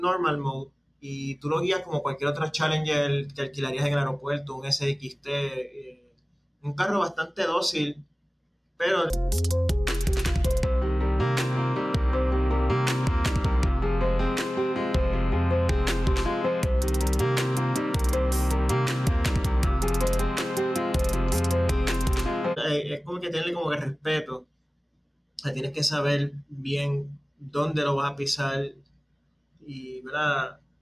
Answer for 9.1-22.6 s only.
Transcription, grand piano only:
\new Staff \with { instrumentName = "Grand piano" } { \clef bass \time 4/4 \key f \dorian \tempo 4 = 160 r1 | c8 ees8 g8 bes8 c'8 bes8 g8 ees8 | c8 ees8 g8 bes8 c'8 bes8 g8 ees8 | c8 f8 aes8 c'8 c''8 c'8 aes8 f8 |
c8 f8 aes8 c'8 c''8 c'8 aes8 f8 | c8 ees8 g8 bes8 c'8 bes8 g8 ees8 | c8 ees8 g8 bes8 c'8 bes8 g8 ees8 | c8 f8 aes8 c'8 c''8 c'8 aes8 f8 |
c8 f8 aes8 c'8 c''8 c'8 aes8 f8 | }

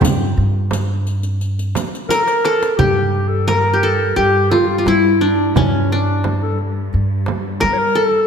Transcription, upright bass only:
\new Staff \with { instrumentName = "Upright bass" } { \clef bass \time 4/4 \tempo 4 = 87 g,8 g,2 r4. | g,2 g,8 r8 g4 | g,2 g,8 r8 g4 | }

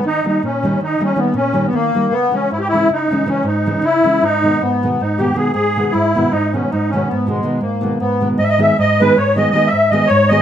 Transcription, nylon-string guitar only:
\new Staff \with { instrumentName = "Nylon-string guitar" } { \clef bass \time 11/8 \key gis \minor \tempo 4 = 158 << { r8 <dis g ais dis'>8 r8 <dis g ais dis'>8 r8 <dis g ais dis'>8 <dis g ais dis'>8 r8 <dis g ais dis'>8 r8 <dis g ais dis'>8 | r8 <cis e gis cis'>8 r8 <cis e gis cis'>8 r8 <cis e gis cis'>8 <cis e gis cis'>8 r8 <cis e gis cis'>8 r8 <cis e gis cis'>8 | r8 <b, dis gis b>8 r8 <b, dis gis b>8 r8 <b, dis gis b>8 <b, dis gis b>8 r8 <b, dis gis b>8 r8 <b, dis gis b>8 | r8 <b, dis gis b>8 r8 <b, dis gis b>8 r8 <b, dis gis b>8 <b, dis gis b>8 r8 <b, dis gis b>8 r8 <b, dis gis b>8 |
r8 <dis gis b dis' gis'>8 r8 <dis gis b dis' gis'>8 r8 <dis gis b dis' gis'>8 <dis gis b dis' gis'>8 r8 <dis gis b dis' gis'>8 r8 <dis gis b dis' gis'>8 | } \\ { r4 ais,4 dis4 r8 ais,4 dis4 | cis4 gis,4 cis4 r8 gis,4 cis4 | gis,4 gis,4 gis,4 r8 gis,4 gis,4 | gis,4 gis,4 gis,4 r8 gis,4 gis,4 |
gis,4 gis,4 gis,4 r8 gis,4 gis,4 | } >> }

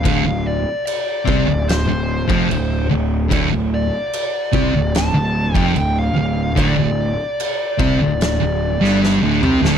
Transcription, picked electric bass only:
\new Staff \with { instrumentName = "Picked electric bass" } { \clef bass \time 4/4 \key d \minor \tempo 4 = 74 d,,16 d,,8 r8. c,16 d,,8 d,,8 f,,16 d,,8 d,,8 | d,,16 d,,8 r8. c,16 d,,8 d,,8 f,,16 d,,8 d,,8 | d,,16 d,,8 r8. c,16 d,,8 d,,8 g,,8 d,,16 c,16 d,,16 | }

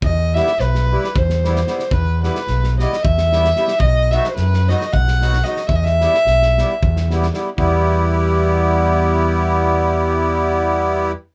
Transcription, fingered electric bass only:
\new Staff \with { instrumentName = "Fingered electric bass" } { \clef bass \time 7/8 \key e \minor \tempo 4 = 111 e,4 b,,4 e,4. | e,4 b,,4 e,4. | b,,4 fis,4 b,,4. | e,4 b,,4 e,4. |
e,2.~ e,8~ | e,2.~ e,8 | }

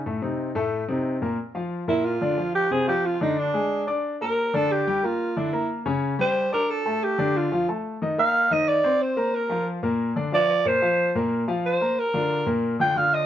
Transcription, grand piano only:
\new Staff \with { instrumentName = "Grand piano" } { \time 4/4 \key bes \major \tempo 4 = 181 <a, a a'>8 <c c' ees'>4 <a, a a'>4 <c c' ees'>4 <bes, bes bes'>8 | r8 <f f' f''>4 <bes, bes bes'>4 <d d' d''>8 <f f' f''>4 | <c c' c''>8 <f f' f''>4 <d d' d''>4 <aes aes' aes''>4 <d' d'' d'''>8~ | <d' d'' d'''>8 <bes bes' bes''>4 <d d' d''>4 <g g' g''>8 <bes bes' bes''>4 |
<d d' d''>8 <bes bes' bes''>4 <des des' des''>4 <g g' g''>4 <d' d'' d'''>8~ | <d' d'' d'''>8 <a a' a''>4 <d d' d''>4 <f f' f''>8 <a a' a''>4 | <ees ees' ees''>8 <bes bes' bes''>4 <ees ees' ees''>4 <c' c'' c'''>4 <bes bes' bes''>8~ | <bes bes' bes''>8 <f f' f''>4 <bes, bes bes'>4 <d d' d''>8 <f f' f''>4 |
<bes, bes bes'>8 <f f' f''>4 <bes, bes bes'>4 <f f' f''>4 <bes bes' bes''>8 | r8 <d d' f'>4 <bes, bes bes'>4 <d d' f'>8 <d d' f'>4 | }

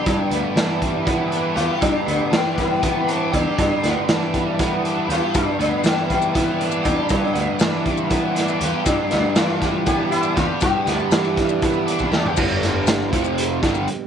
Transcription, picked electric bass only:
\new Staff \with { instrumentName = "Picked electric bass" } { \clef bass \time 7/8 \key g \mixolydian \tempo 4 = 119 g,16 r16 d,16 r16 e2 e,16 r16 | g,16 r16 d,16 r16 e2 e,16 r16 | g,16 r16 d,16 r16 e2 e,16 r16 | g,16 r16 d,16 r16 e2 e,16 r16 |
g,16 r16 d,16 r16 e2 e,16 r16 | g,16 r16 d,16 r16 e2 e,16 r16 | g,16 r16 d,16 r16 e2 e,16 r16 | g,,4. f,,4 g,,8 r8 | }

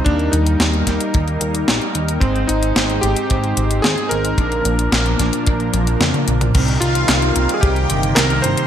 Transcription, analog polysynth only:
\new Staff \with { instrumentName = "Analog polysynth" } { \time 4/4 \key c \minor \tempo 4 = 111 <g bes ees' bes'>4. <g bes ees' bes'>2~ <g bes ees' bes'>8 | <aes, aes c' ees' c''>4. <aes, aes c' ees' c''>2~ <aes, aes c' ees' c''>8 | <bes, f bes d' bes'>4. <bes, f bes d' bes'>2~ <bes, f bes d' bes'>8 | <c g c' ees' bes'>4. <c g c' ees' bes'>2~ <c g c' ees' bes'>8 | }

